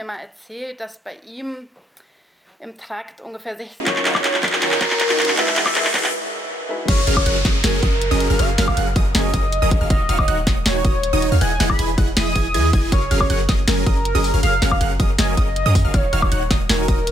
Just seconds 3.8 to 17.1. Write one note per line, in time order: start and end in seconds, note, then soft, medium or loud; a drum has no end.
3.80 riser medium
3.84 3.97 D#3 medium
3.84 4.40 F#3 loud
3.84 5.36 F#3 medium
3.84 4.40 C#4 loud
3.84 5.36 D#4 medium
3.84 4.41 D#4 medium
3.84 3.97 D#4 medium
3.84 5.36 F4 medium
3.84 4.41 F4 medium
3.84 3.97 F#4 medium
3.84 4.42 A#4 loud
3.84 4.05 C#5 loud
3.84 5.36 C#5 medium
3.84 3.97 C#5 medium
3.84 3.97 F5 medium
3.84 kick loud
3.84 clap medium
3.84 closed hi-hat medium
3.96 clap medium
4.05 4.22 D#3 medium
4.05 4.22 D#4 medium
4.05 4.22 F#4 medium
4.05 4.22 C#5 medium
4.05 4.22 F5 loud
4.05 clap medium
4.05 closed hi-hat medium
4.15 4.34 C#5 loud
4.15 kick medium
4.15 clap medium
4.15 high woodblock medium
4.24 4.35 D#3 medium
4.24 4.35 D#4 medium
4.24 4.35 F#4 medium
4.24 4.35 C#5 medium
4.24 4.35 F#5 loud
4.24 clap medium
4.24 closed hi-hat medium
4.34 clap medium
4.41 4.54 D#3 medium
4.41 5.15 F#3 medium
4.41 5.16 C#4 medium
4.41 5.16 D#4 medium
4.41 4.54 D#4 medium
4.41 5.17 F4 medium
4.41 4.54 F#4 medium
4.41 4.54 C#5 medium
4.41 4.54 D#5 loud
4.41 kick loud
4.41 clap loud
4.41 closed hi-hat soft
4.45 5.17 A#4 medium
4.45 closed hi-hat medium
4.53 clap medium
4.62 4.79 D#3 medium
4.62 4.79 D#4 medium
4.62 4.79 F#4 medium
4.62 5.30 A#4 loud
4.62 4.79 C#5 medium
4.62 4.79 G#5 medium
4.62 clap medium
4.62 closed hi-hat medium
4.71 clap medium
4.81 4.92 D#3 medium
4.81 4.92 F#4 medium
4.81 4.92 C#5 medium
4.81 kick loud
4.81 clap loud
4.81 closed hi-hat medium
4.90 clap medium
5.00 clap loud
5.00 closed hi-hat medium
5.09 5.26 D#3 medium
5.09 5.26 D#4 medium
5.09 5.26 F#4 medium
5.09 5.26 C#5 medium
5.09 5.26 D#5 loud
5.09 clap medium
5.18 5.35 F#3 medium
5.18 5.35 C#4 medium
5.18 5.35 D#4 medium
5.18 5.35 F4 medium
5.18 5.36 A#4 medium
5.18 clap loud
5.18 closed hi-hat soft
5.22 closed hi-hat medium
5.25 5.35 D#3 medium
5.25 5.35 D#4 medium
5.25 5.35 F#4 medium
5.25 5.35 C#5 medium
5.25 5.35 F5 medium
5.25 clap medium
5.25 closed hi-hat medium
5.35 5.48 E3 medium
5.35 6.12 E3 medium
5.35 5.91 G#3 loud
5.35 6.12 G#3 medium
5.35 5.91 D#4 medium
5.35 5.92 E4 medium
5.35 5.48 E4 medium
5.35 6.12 F#4 medium
5.35 5.92 F#4 loud
5.35 5.48 G#4 medium
5.35 6.12 D#5 medium
5.35 5.48 D#5 medium
5.35 5.56 E5 loud
5.35 5.48 F#5 medium
5.35 clap loud
5.35 closed hi-hat medium
5.39 5.93 B4 loud
5.47 clap medium
5.56 5.73 E3 medium
5.56 5.73 E4 medium
5.56 5.73 G#4 medium
5.56 5.73 D#5 medium
5.56 5.73 F#5 loud
5.56 clap loud
5.56 closed hi-hat medium
5.66 5.85 E5 loud
5.66 kick medium
5.66 clap medium
5.66 high woodblock medium
5.75 5.86 E3 medium
5.75 5.86 E4 medium
5.75 5.86 G#4 medium
5.75 5.86 D#5 medium
5.75 5.86 G#5 medium
5.75 clap loud
5.75 closed hi-hat medium
5.85 clap medium
5.92 6.05 E3 medium
5.92 6.66 G#3 medium
5.92 6.67 D#4 medium
5.92 6.05 E4 medium
5.92 6.67 E4 medium
5.92 6.68 F#4 medium
5.92 6.05 G#4 medium
5.92 6.05 D#5 medium
5.92 6.05 F#5 loud
5.92 kick loud
5.92 clap loud
5.92 closed hi-hat soft
5.96 6.68 B4 medium
5.96 closed hi-hat medium
6.03 clap loud
6.69 6.86 G#3 medium
6.69 6.86 D#4 medium
6.69 6.86 E4 medium
6.69 6.86 F#4 medium
6.69 6.87 B4 loud
6.88 7.05 F#1 loud
6.88 6.99 F#3 medium
6.88 6.99 C#4 medium
6.88 6.99 G#4 medium
6.88 6.99 A#4 medium
6.88 7.07 C#5 loud
6.88 6.99 F5 medium
6.88 6.99 F6 medium
6.88 kick loud
6.88 closed hi-hat medium
6.88 crash loud
6.88 downlifter medium
7.07 7.24 F#1 medium
7.07 7.24 F#3 medium
7.07 7.24 C#4 medium
7.07 7.24 G#4 medium
7.07 7.24 A#4 medium
7.07 7.24 F5 loud
7.07 7.24 F6 loud
7.07 closed hi-hat medium
7.17 7.36 C#5 loud
7.17 kick medium
7.17 high woodblock medium
7.26 7.43 F#1 loud
7.26 7.37 F#3 medium
7.26 7.37 C#4 medium
7.26 7.37 G#4 medium
7.26 7.37 A#4 medium
7.26 7.37 F#5 loud
7.26 7.37 F#6 medium
7.26 closed hi-hat medium
7.45 7.62 F#1 medium
7.45 7.56 F#3 medium
7.45 7.56 C#4 medium
7.45 7.56 G#4 medium
7.45 7.56 A#4 medium
7.45 7.56 D#5 loud
7.45 7.56 D#6 loud
7.45 kick loud
7.45 snare medium
7.45 closed hi-hat medium
7.64 7.81 F#1 medium
7.64 7.80 F#3 medium
7.64 7.80 C#4 medium
7.64 7.80 G#4 medium
7.64 8.41 A#4 loud
7.64 7.80 A#4 medium
7.64 7.80 G#5 medium
7.64 7.80 G#6 medium
7.64 snare loud
7.64 closed hi-hat medium
7.83 8.09 F#1 loud
7.83 7.94 F#3 medium
7.83 7.94 C#4 medium
7.83 7.94 A#4 medium
7.83 7.94 D#5 medium
7.83 7.94 D#6 medium
7.83 kick loud
7.83 closed hi-hat medium
8.02 closed hi-hat medium
8.11 8.28 F#1 loud
8.11 8.28 F#3 medium
8.11 8.28 C#4 medium
8.11 8.28 G#4 medium
8.11 8.28 A#4 medium
8.11 8.28 D#5 loud
8.11 8.28 D#6 loud
8.20 closed hi-hat medium
8.30 8.37 F#1 medium
8.30 8.37 F#3 medium
8.30 8.37 C#4 medium
8.30 8.37 G#4 medium
8.30 8.37 A#4 medium
8.30 8.37 F5 medium
8.30 8.37 F6 medium
8.39 8.56 F#1 loud
8.39 8.50 F#3 medium
8.39 8.50 C#4 medium
8.39 8.50 G#4 medium
8.39 8.50 A#4 medium
8.39 8.50 F5 medium
8.39 8.58 F5 loud
8.39 8.50 F6 medium
8.39 closed hi-hat medium
8.58 8.75 F#1 medium
8.58 8.75 F#3 medium
8.58 8.75 C#4 medium
8.58 8.75 G#4 medium
8.58 8.75 A#4 medium
8.58 8.75 F5 loud
8.58 8.75 F6 loud
8.58 snare medium
8.58 closed hi-hat medium
8.68 8.87 F5 loud
8.68 kick medium
8.68 high woodblock medium
8.77 8.94 F#1 loud
8.77 8.88 F#3 medium
8.77 8.88 C#4 medium
8.77 8.88 G#4 medium
8.77 8.88 A#4 medium
8.77 8.88 F#5 loud
8.77 8.88 F#6 medium
8.77 closed hi-hat medium
8.96 9.13 F#1 loud
8.96 9.07 F#3 loud
8.96 9.07 C#4 medium
8.96 9.07 G#4 medium
8.96 9.07 A#4 medium
8.96 9.07 D#5 loud
8.96 9.07 D#6 loud
8.96 kick loud
8.96 closed hi-hat medium
9.15 9.32 F#1 loud
9.15 9.31 F#3 medium
9.15 9.31 C#4 medium
9.15 9.31 G#4 medium
9.15 9.31 A#4 medium
9.15 9.83 D#5 loud
9.15 9.31 G#5 medium
9.15 9.31 G#6 medium
9.15 snare loud
9.15 closed hi-hat medium
9.34 9.60 F#1 loud
9.34 9.44 F#3 medium
9.34 9.45 C#4 medium
9.34 9.45 G#4 medium
9.34 9.45 A#4 medium
9.34 9.45 D#5 medium
9.34 9.45 D#6 medium
9.34 kick medium
9.34 closed hi-hat medium
9.52 closed hi-hat medium
9.62 9.79 F#1 medium
9.62 9.79 F#3 loud
9.62 9.79 C#4 medium
9.62 9.79 G#4 medium
9.62 9.79 A#4 medium
9.62 9.79 D#5 loud
9.62 9.79 D#6 loud
9.71 kick loud
9.71 closed hi-hat medium
9.81 9.88 F#1 loud
9.81 9.88 F#3 medium
9.81 9.88 C#4 medium
9.81 9.88 G#4 medium
9.81 9.88 A#4 medium
9.81 9.88 F5 medium
9.81 9.88 F6 medium
9.90 10.07 D#1 loud
9.90 10.01 D#3 medium
9.90 10.01 D#4 medium
9.90 10.01 F#4 medium
9.90 10.01 C#5 medium
9.90 10.09 D#5 loud
9.90 10.01 F5 medium
9.90 10.01 F6 medium
9.90 kick loud
9.90 closed hi-hat medium
10.09 10.26 D#1 loud
10.09 10.26 D#3 medium
10.09 10.26 D#4 medium
10.09 10.26 F#4 medium
10.09 10.26 C#5 medium
10.09 10.26 F5 loud
10.09 10.26 F6 loud
10.09 closed hi-hat medium
10.19 10.38 D#5 loud
10.19 kick medium
10.19 high woodblock medium
10.28 10.45 D#1 loud
10.28 10.39 D#3 medium
10.28 10.39 D#4 medium
10.28 10.39 F#4 medium
10.28 10.39 C#5 medium
10.28 10.39 F#5 loud
10.28 10.39 F#6 medium
10.28 closed hi-hat medium
10.47 10.64 D#1 loud
10.47 10.58 D#3 medium
10.47 10.58 D#4 medium
10.47 10.58 F#4 medium
10.47 10.58 C#5 medium
10.47 10.58 D#5 loud
10.47 10.58 D#6 loud
10.47 kick loud
10.47 snare medium
10.47 closed hi-hat medium
10.66 10.83 D#1 medium
10.66 10.82 D#3 medium
10.66 10.82 D#4 medium
10.66 10.82 F#4 medium
10.66 11.34 C#5 loud
10.66 10.82 C#5 medium
10.66 10.82 G#5 medium
10.66 10.82 G#6 medium
10.66 snare loud
10.66 closed hi-hat medium
10.84 11.11 D#1 loud
10.84 10.95 D#3 medium
10.84 10.95 D#4 medium
10.84 10.95 F#4 medium
10.84 10.95 C#5 medium
10.84 10.95 D#5 medium
10.84 10.95 D#6 medium
10.84 kick loud
10.84 closed hi-hat medium
11.03 closed hi-hat medium
11.13 11.30 D#1 loud
11.13 11.30 D#3 medium
11.13 11.30 D#4 medium
11.13 11.30 F#4 medium
11.13 11.30 C#5 medium
11.13 11.30 D#5 loud
11.13 11.30 D#6 loud
11.22 closed hi-hat medium
11.32 11.39 D#2 medium
11.32 11.39 D#3 medium
11.32 11.39 D#4 medium
11.32 11.39 F#4 medium
11.32 11.39 C#5 medium
11.32 11.39 F5 medium
11.32 11.39 F6 medium
11.41 11.58 E1 loud
11.41 11.52 E3 medium
11.41 11.52 E4 medium
11.41 11.52 G#4 medium
11.41 11.52 D#5 medium
11.41 11.52 F#5 medium
11.41 11.71 G#5 loud
11.41 11.52 F#6 medium
11.41 closed hi-hat medium
11.60 11.77 E1 loud
11.60 11.77 E3 medium
11.60 11.77 E4 medium
11.60 11.77 G#4 medium
11.60 11.77 D#5 medium
11.60 11.77 F#5 loud
11.60 11.77 F#6 loud
11.60 snare medium
11.60 closed hi-hat medium
11.70 11.89 B5 loud
11.70 kick medium
11.70 high woodblock medium
11.79 11.96 E1 medium
11.79 11.90 E3 medium
11.79 11.90 E4 medium
11.79 11.90 G#4 medium
11.79 11.90 D#5 medium
11.79 11.90 G#5 loud
11.79 11.90 G#6 medium
11.79 closed hi-hat medium
11.98 12.15 E1 medium
11.98 12.09 E3 loud
11.98 12.09 E4 medium
11.98 12.09 G#4 medium
11.98 12.09 D#5 medium
11.98 12.09 F#5 loud
11.98 12.09 F#6 loud
11.98 kick loud
11.98 closed hi-hat medium
12.17 12.34 E1 loud
12.17 12.33 E3 medium
12.17 12.33 E4 medium
12.17 12.33 G#4 medium
12.17 12.33 D#5 medium
12.17 12.33 B5 medium
12.17 12.85 D#6 loud
12.17 12.33 B6 medium
12.17 snare loud
12.17 closed hi-hat medium
12.35 12.56 E1 loud
12.35 12.46 E3 medium
12.35 12.46 E4 medium
12.35 12.46 G#4 medium
12.35 12.46 D#5 medium
12.35 12.46 G#5 loud
12.35 12.46 G#6 loud
12.35 kick medium
12.35 closed hi-hat medium
12.54 12.71 E2 loud
12.54 12.70 E3 medium
12.54 12.71 E4 medium
12.54 12.70 G#4 medium
12.54 12.71 D#5 medium
12.54 12.71 G#5 loud
12.54 12.71 G#6 loud
12.54 closed hi-hat medium
12.73 12.94 E1 loud
12.73 12.90 E3 loud
12.73 12.90 E4 medium
12.73 12.90 G#4 medium
12.73 12.90 D#5 medium
12.73 12.90 G#5 loud
12.73 12.90 G#6 loud
12.73 kick loud
12.73 closed hi-hat medium
12.92 13.09 F#1 loud
12.92 13.03 F#3 medium
12.92 13.03 C#4 medium
12.92 13.03 G#4 medium
12.92 13.03 A#4 medium
12.92 13.11 C#5 loud
12.92 13.03 F5 medium
12.92 13.03 F6 medium
12.92 kick loud
12.92 closed hi-hat medium
13.11 13.28 F#1 loud
13.11 13.28 F#3 medium
13.11 13.28 C#4 medium
13.11 13.28 G#4 medium
13.11 13.28 A#4 medium
13.11 13.28 F5 loud
13.11 13.28 F6 loud
13.11 closed hi-hat medium
13.21 13.39 C#5 loud
13.21 kick medium
13.21 high woodblock medium
13.30 13.47 F#1 loud
13.30 13.41 F#3 medium
13.30 13.41 C#4 medium
13.30 13.41 G#4 medium
13.30 13.41 A#4 medium
13.30 13.41 F#5 loud
13.30 13.41 F#6 medium
13.30 closed hi-hat medium
13.49 13.66 F#1 loud
13.49 13.60 F#3 loud
13.49 13.60 C#4 medium
13.49 13.60 G#4 medium
13.49 13.60 A#4 medium
13.49 13.60 D#5 loud
13.49 13.60 D#6 loud
13.49 kick loud
13.49 snare medium
13.49 closed hi-hat medium
13.68 13.85 F#1 loud
13.68 13.84 F#3 medium
13.68 13.84 C#4 medium
13.68 13.84 G#4 medium
13.68 13.84 A#4 medium
13.68 14.36 A#4 loud
13.68 13.84 G#5 medium
13.68 13.84 G#6 medium
13.68 snare loud
13.68 closed hi-hat medium
13.86 14.13 F#1 loud
13.86 13.97 F#3 medium
13.86 13.97 C#4 medium
13.86 13.97 G#4 medium
13.86 13.97 A#4 medium
13.86 13.97 D#5 medium
13.86 13.97 D#6 medium
13.86 kick loud
13.86 closed hi-hat medium
14.05 closed hi-hat medium
14.15 14.32 F#1 loud
14.15 14.31 F#3 medium
14.15 14.31 C#4 medium
14.15 14.31 G#4 medium
14.15 14.31 A#4 medium
14.15 14.32 D#5 loud
14.15 14.31 D#6 loud
14.24 open hi-hat medium
14.34 14.41 F#1 loud
14.34 14.41 F#3 medium
14.34 14.41 C#4 medium
14.34 14.41 G#4 medium
14.34 14.41 A#4 medium
14.34 14.41 F5 medium
14.34 14.41 F6 medium
14.43 14.60 F#1 loud
14.43 14.54 F#3 medium
14.43 14.54 C#4 medium
14.43 14.54 G#4 medium
14.43 14.54 A#4 medium
14.43 14.54 F5 medium
14.43 14.62 F5 loud
14.43 14.54 F6 medium
14.43 closed hi-hat medium
14.62 14.79 F#1 loud
14.62 14.79 F#3 medium
14.62 14.79 C#4 medium
14.62 14.79 G#4 medium
14.62 14.79 A#4 medium
14.62 14.79 F5 loud
14.62 14.79 F6 loud
14.62 snare medium
14.62 closed hi-hat medium
14.71 14.90 F5 loud
14.71 kick medium
14.71 high woodblock medium
14.81 14.98 F#1 loud
14.81 14.92 F#3 medium
14.81 14.92 C#4 medium
14.81 14.92 G#4 medium
14.81 14.92 A#4 medium
14.81 14.92 F#5 medium
14.81 14.92 F#6 medium
14.81 closed hi-hat medium
15.00 15.17 F#1 medium
15.00 15.11 F#3 medium
15.00 15.11 C#4 medium
15.00 15.11 G#4 medium
15.00 15.11 A#4 medium
15.00 15.11 D#5 loud
15.00 15.11 D#6 loud
15.00 kick loud
15.00 closed hi-hat medium
15.18 15.36 F#1 loud
15.18 15.35 F#3 medium
15.18 15.35 C#4 medium
15.18 15.35 G#4 medium
15.18 15.35 A#4 medium
15.18 15.95 D#5 loud
15.18 15.35 G#5 medium
15.18 15.35 G#6 medium
15.18 snare loud
15.18 closed hi-hat medium
15.37 15.64 F#1 loud
15.37 15.48 F#3 medium
15.37 15.48 C#4 medium
15.37 15.48 G#4 medium
15.37 15.48 A#4 medium
15.37 15.48 D#5 medium
15.37 15.48 D#6 medium
15.37 kick medium
15.37 closed hi-hat medium
15.56 closed hi-hat medium
15.66 15.83 F#2 loud
15.66 15.82 F#3 medium
15.66 15.82 C#4 medium
15.66 15.82 G#4 medium
15.66 15.82 A#4 medium
15.66 15.82 D#5 loud
15.66 15.82 D#6 loud
15.75 kick loud
15.75 open hi-hat medium
15.85 15.92 F#1 loud
15.85 15.92 F#3 medium
15.85 15.92 C#4 medium
15.85 15.92 G#4 medium
15.85 15.92 A#4 medium
15.85 15.92 F5 medium
15.85 15.92 F6 medium
15.94 16.11 D#1 loud
15.94 16.05 D#3 medium
15.94 16.05 D#4 medium
15.94 16.05 F#4 medium
15.94 16.13 C#5 loud
15.94 16.05 C#5 medium
15.94 16.05 F5 medium
15.94 16.05 F6 medium
15.94 kick loud
15.94 closed hi-hat medium
16.13 16.30 D#1 medium
16.13 16.30 D#3 medium
16.13 16.30 D#4 medium
16.13 16.30 F#4 medium
16.13 16.30 C#5 medium
16.13 16.30 F5 loud
16.13 16.30 F6 loud
16.13 closed hi-hat medium
16.22 16.41 C#5 loud
16.22 kick medium
16.22 high woodblock medium
16.32 16.49 D#1 loud
16.32 16.43 D#3 medium
16.32 16.43 D#4 medium
16.32 16.43 F#4 medium
16.32 16.43 C#5 medium
16.32 16.43 F#5 loud
16.32 16.43 F#6 medium
16.32 closed hi-hat medium
16.51 16.68 D#1 loud
16.51 16.61 D#3 medium
16.51 16.61 D#4 medium
16.51 16.61 F#4 medium
16.51 16.61 C#5 medium
16.51 16.61 D#5 loud
16.51 16.61 D#6 loud
16.51 kick loud
16.51 snare medium
16.51 closed hi-hat medium
16.69 16.87 D#1 loud
16.69 16.86 D#3 medium
16.69 16.86 D#4 medium
16.69 16.86 F#4 medium
16.69 17.11 A#4 loud
16.69 16.86 C#5 medium
16.69 16.86 G#5 medium
16.69 16.86 G#6 medium
16.69 snare loud
16.69 closed hi-hat medium
16.88 17.11 D#1 loud
16.88 16.99 D#4 medium
16.88 16.99 F#4 medium
16.88 16.99 D#5 medium
16.88 16.99 D#6 medium
16.88 kick loud
16.88 closed hi-hat medium
17.07 closed hi-hat medium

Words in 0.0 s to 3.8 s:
mal erzählt, dass bei ihm im Trakt ungefähr